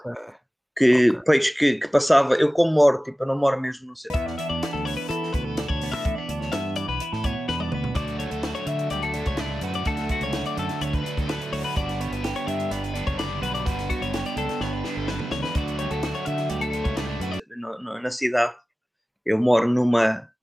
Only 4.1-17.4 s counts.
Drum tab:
HH |x-x-x-o-x-x-x-o-|x-x-x-x-x-x-----|xxxxxxxxxxxxx-xx|xxxxxxxxxxxxxxo-|
SD |-o--o----o--o---|---oo----o--o---|----o-------o---|-o--o--o----o---|
T1 |----------------|-------------o--|----------------|----------------|
T2 |----------------|--------------o-|----------------|----------------|
FT |----------------|---------------o|----------------|----------------|
BD |o---------o--o--|o---------o-----|o----------o----|o-o------o-o----|

HH |xxxxxxxxxxxxx-xx|xxxxxxxx--------|xxxxxxxxxxxxx-xx|
SD |-o--o-------o---|-o--o--oo-o-o-oo|----o--o----o---|
T1 |----------------|----------------|----------------|
T2 |----------------|-------------o--|----------------|
FT |----------------|----------------|----------------|
BD |o----------o----|o-o-------------|o----------o----|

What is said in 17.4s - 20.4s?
no, no, na cidade, eu moro numa.